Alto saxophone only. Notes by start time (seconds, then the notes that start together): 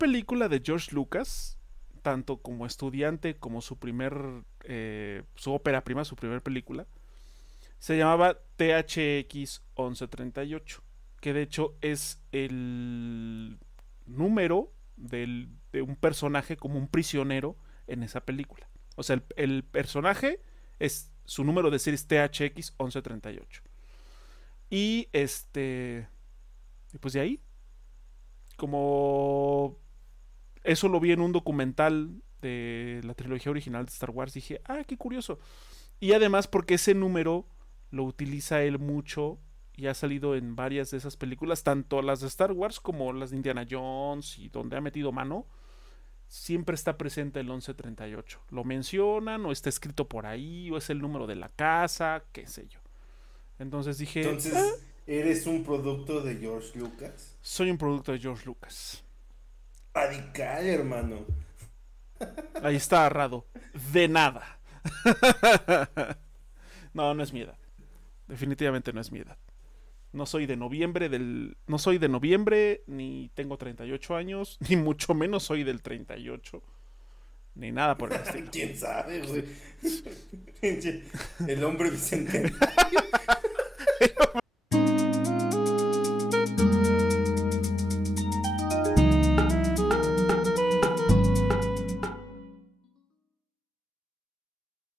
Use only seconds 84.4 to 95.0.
84.73 D#4
85.26 F4
85.53 G#4
86.32 A#4
86.59 A#4
88.98 D#4
89.51 E4
89.78 G#4
89.92 A#4
90.45 A#4
90.57 B4
90.98 A#4
91.10 B4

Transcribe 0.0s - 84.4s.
película de George Lucas, tanto como estudiante como su primer, eh, su ópera prima, su primer película, se llamaba THX 1138, que de hecho es el número del- de un personaje como un prisionero en esa película. O sea, el, personaje es su número de serie es THX 1138. Y este. Y pues de ahí. Como. Eso lo vi en un documental de la trilogía original de Star Wars. Dije, ah, qué curioso. Y además, porque ese número lo utiliza él mucho y ha salido en varias de esas películas, tanto las de Star Wars como las de Indiana Jones y donde ha metido mano. Siempre está presente el 1138. Lo mencionan o está escrito por ahí o es el número de la casa, qué sé yo. Entonces dije, Entonces, "Ah, ¿eres un producto de George Lucas? soy un producto de George Lucas. Radical, hermano. Ahí está Arrado. De nada. no, no es mi edad. Definitivamente no es mi edad. No soy de noviembre del. No soy de noviembre, ni tengo 38 años, ni mucho menos soy del 38. Ni nada por el estilo. ¿Quién sabe, güey? El hombre bicentenario.